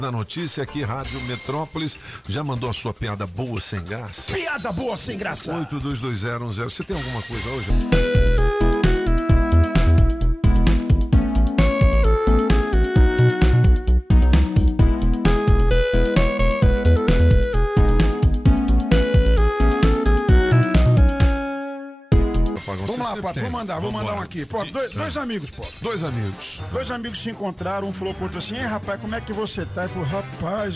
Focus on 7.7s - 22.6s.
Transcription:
Already playing: G#3 B3 E4
7.81 closed hi-hat
7.92 E1 B4, snare, closed hi-hat
8.15 E1, kick, closed hi-hat
8.26 E1, closed hi-hat
8.38 E1 G#4, closed hi-hat
8.61 E1 G#3 B3 E4, closed hi-hat
8.73 closed hi-hat
8.84 E1 F#4, snare, closed hi-hat
9.07 E1 E4, closed hi-hat
9.18 closed hi-hat
9.29 E1 G#3 B3 E4, kick, closed hi-hat
9.52 E2, closed hi-hat
9.64 closed hi-hat
9.75 E1, snare, closed hi-hat
9.87 E2
9.98 E1, kick, closed hi-hat
10.10 closed hi-hat
10.21 E1, closed hi-hat
10.44 E1 G#3 B3 E4, kick, closed hi-hat
10.55 E1, closed hi-hat
10.67 G#1, snare, closed hi-hat
10.90 G#1, kick, closed hi-hat
11.01 closed hi-hat
11.13 A1 A3 B3 C#4, kick, closed hi-hat
11.35 A1, closed hi-hat
11.47 closed hi-hat
11.58 A1 C#5, snare, closed hi-hat
11.81 A1, kick, closed hi-hat
11.93 A1, closed hi-hat
12.04 A1 A4, closed hi-hat
12.27 A1 A3 B3 C#4, closed hi-hat
12.39 closed hi-hat
12.50 A1 G#4, snare, closed hi-hat
12.73 A1 F#4, closed hi-hat
12.84 closed hi-hat
12.96 B1 F#3 B3 D#4, kick, closed hi-hat
13.18 B2, closed hi-hat
13.30 closed hi-hat
13.41 B1, snare, closed hi-hat
13.53 B2
13.64 B1, kick, closed hi-hat
13.76 closed hi-hat
13.87 B1, closed hi-hat
14.10 B1 F#3 B3 D#4, kick, closed hi-hat
14.22 B1, closed hi-hat
14.33 C#2, snare, closed hi-hat
14.56 C#2, kick, open hi-hat
14.68 closed hi-hat
14.79 E1 G#3 B3 E4, kick, closed hi-hat
15.02 E1, closed hi-hat
15.13 closed hi-hat
15.25 E1 G#4, snare, closed hi-hat
15.48 E1, kick, closed hi-hat
15.59 E1, closed hi-hat
15.71 E1 B4, closed hi-hat
15.93 E1 G#3 B3 E4, closed hi-hat
16.05 closed hi-hat
16.16 E1 C#5, snare, closed hi-hat
16.39 E1 C#5, closed hi-hat
16.51 closed hi-hat
16.62 E1 G#3 B3 E4 B4, kick, closed hi-hat
16.85 E2 B4, closed hi-hat
16.96 A4, closed hi-hat
17.08 E1 B4, snare, closed hi-hat
17.20 E2
17.31 E1, kick, closed hi-hat
17.43 closed hi-hat
17.54 E1 G#4, closed hi-hat
17.77 E1 G#3 B3 D#4, kick, closed hi-hat
17.88 E1, closed hi-hat
18.00 G#1, snare, closed hi-hat
18.23 G#1, kick, closed hi-hat
18.34 closed hi-hat
18.45 A1 A3 B3 C#4, kick, closed hi-hat
18.68 A1, closed hi-hat
18.80 closed hi-hat
18.91 A1 B4, snare, closed hi-hat
19.14 A1, kick, closed hi-hat
19.26 A1, closed hi-hat
19.37 A1 G#4, closed hi-hat
19.60 A1 A3 B3 C#4, closed hi-hat
19.72 closed hi-hat
19.83 A1 A4, snare, closed hi-hat
20.06 A1 G#4, closed hi-hat
20.17 closed hi-hat
20.29 B1 F#3 B3 D#4 F#4, kick, closed hi-hat
20.51 B2 E4, closed hi-hat
20.63 closed hi-hat
20.74 B1 D#4, snare, closed hi-hat
20.86 B2
20.97 B1 C#4, kick, closed hi-hat
21.09 closed hi-hat
21.20 kick, snare
22.12 E1 G#3 B3 E4 G#4, kick, closed hi-hat
22.34 E1, closed hi-hat
22.46 closed hi-hat

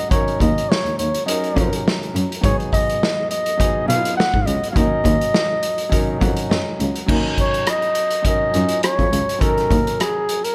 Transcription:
Already playing: F#3 C#4 D#4 A#4
0.09 F#3 C#4 D#4 A#4 C#5, kick, closed hi-hat
0.28 closed hi-hat
0.40 D#2 D#5, kick, closed hi-hat
0.58 closed hi-hat
0.70 C#5, snare
0.85 D#2, closed hi-hat
0.99 D#2 C#5, closed hi-hat
1.15 closed hi-hat
1.26 F#3 C#4 D#4 A#4 D#5, closed hi-hat
1.44 closed hi-hat
1.54 F2 F#3 C#4 D#4 A#4, kick, closed hi-hat
1.73 closed hi-hat
1.88 snare
2.03 closed hi-hat
2.15 F#2, closed hi-hat
2.32 closed hi-hat
2.41 G#2 F#3 B3 D#4 G#4 C#5, kick, closed hi-hat
2.60 closed hi-hat
2.72 D#5, kick, closed hi-hat
2.90 closed hi-hat
3.03 snare
3.30 D#5, closed hi-hat
3.46 closed hi-hat
3.57 F#3 B3 D#4 G#4, kick, closed hi-hat
3.86 B2 F#3 B3 D#4 E4 F5, closed hi-hat
3.96 F4
4.05 closed hi-hat
4.17 F#5, snare
4.34 G#2, kick
4.41 F5
4.46 C#2 D#5, closed hi-hat
4.64 closed hi-hat
4.71 F#3 C#4 F5
4.75 D#2 D#4 A#4 D#5, kick, closed hi-hat
5.05 D#2, kick, closed hi-hat
5.21 closed hi-hat
5.34 snare
5.63 closed hi-hat
5.78 closed hi-hat
5.89 F#3 C#4 D#4 A#4, kick, closed hi-hat
6.19 F2 F#3 C#4 D#4 A#4 F#5, kick, closed hi-hat
6.37 closed hi-hat
6.49 F#2 D#5, snare
6.80 C#2, closed hi-hat
6.96 closed hi-hat
7.06 D#2 F#3 C#4 D#4, kick, crash
7.11 A#4
7.26 cross-stick
7.38 C#5, kick, closed hi-hat
7.54 closed hi-hat
7.67 D#5, cross-stick, closed hi-hat
7.82 closed hi-hat
7.95 closed hi-hat
8.11 closed hi-hat
8.22 F#3 C#4 D#4, kick, closed hi-hat
8.26 A#4 D#5
8.51 F#2 F#3 C#4 D#4 F4, closed hi-hat
8.69 closed hi-hat
8.83 C#5, cross-stick, closed hi-hat
8.99 F2, kick, closed hi-hat
9.12 C#2, closed hi-hat
9.29 closed hi-hat
9.39 F#3 C#4 D#4 A4 A#4, kick, closed hi-hat
9.49 A#4
9.58 cross-stick, closed hi-hat
9.71 D#2, kick, closed hi-hat
9.87 closed hi-hat
10.00 G#4, cross-stick, closed hi-hat
10.29 closed hi-hat
10.44 A#4, closed hi-hat

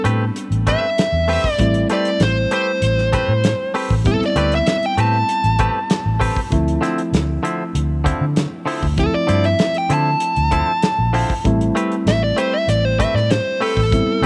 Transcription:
Already playing: G3 B3 C4 D4
0.04 A2 A3 C4 G4 B4, closed hi-hat
0.36 closed hi-hat
0.51 A1, closed hi-hat
0.67 A3 C4 G4 B4 E5, kick, closed hi-hat
0.98 snare, closed hi-hat
1.12 E2
1.28 A3 C4 G4 B4, open hi-hat
1.44 kick
1.51 D5
1.58 A1 G3 A3 C4 E4, kick, closed hi-hat
1.74 closed hi-hat
1.89 A3 C4 G4 B4 D5, snare, closed hi-hat
2.05 closed hi-hat
2.20 A1 C5, snare, closed hi-hat
2.51 A3 C4 G4 B4 C5, closed hi-hat
2.82 A1, closed hi-hat
2.98 snare
3.13 A3 C4 G4 B4, kick, closed hi-hat
3.28 A2
3.44 snare, closed hi-hat
3.74 A3 C4 G4 B4, open hi-hat
3.90 A1, kick
4.04 G3 B3 C4 E4 A4, kick, closed hi-hat
4.21 muted fingered electric bass stroke, snare
4.26 D5
4.35 D2 A3 C4 G4 B4, closed hi-hat
4.52 E5, closed hi-hat
4.67 snare, closed hi-hat
4.83 G5, closed hi-hat
4.97 A2 A3 C4 G4 B4 A5, closed hi-hat
5.29 closed hi-hat
5.44 A1, closed hi-hat
5.59 A3 C4 G4 B4, kick, closed hi-hat
5.90 snare, closed hi-hat
6.06 A1
6.20 A3 C4 G4 B4, kick, open hi-hat
6.36 kick
6.50 D2 F3 A3 C4 E4, kick, closed hi-hat
6.68 closed hi-hat
6.81 D3 F3 C4 E4, snare, closed hi-hat
6.98 closed hi-hat
7.13 D2, snare, closed hi-hat
7.43 D3 F3 C4 E4, closed hi-hat
7.75 D2, closed hi-hat
8.04 D3 F3 C4 E4, kick, closed hi-hat
8.21 D3
8.36 snare, closed hi-hat
8.66 D3 F3 C4 E4, open hi-hat
8.82 D2, kick
8.97 F3 A3 C4 E4 A4, kick, closed hi-hat
9.14 D5, muted fingered electric bass stroke
9.27 G2 D3 F3 C4 E4, closed hi-hat
9.44 E5, closed hi-hat
9.59 snare, closed hi-hat
9.74 G5, closed hi-hat
9.90 D3 F3 C4 E4 A5, closed hi-hat
10.20 closed hi-hat
10.36 D2, closed hi-hat
10.51 D3 F3 C4 E4, kick, closed hi-hat
10.82 snare, closed hi-hat
10.99 A#1
11.13 D3 F3 C4 E4, open hi-hat
11.30 kick
11.44 A1 G3 A3 C4 E4, kick, closed hi-hat
11.61 closed hi-hat
11.75 A3 C4 G4 B4, closed hi-hat
11.92 closed hi-hat
12.06 A1 E5, snare, closed hi-hat
12.24 D5
12.37 A3 C4 G4 B4 C5, closed hi-hat
12.54 E5
12.68 A1 D5, closed hi-hat
12.85 C5
12.99 A3 C4 G4 B4 E5, kick, closed hi-hat
13.14 A2 D5, snare
13.31 C5, snare, closed hi-hat
13.61 A3 C4 G4 A4 B4, open hi-hat
13.77 A1, kick
13.91 G3 B3 C4 E4, kick, closed hi-hat
14.22 D2 A3

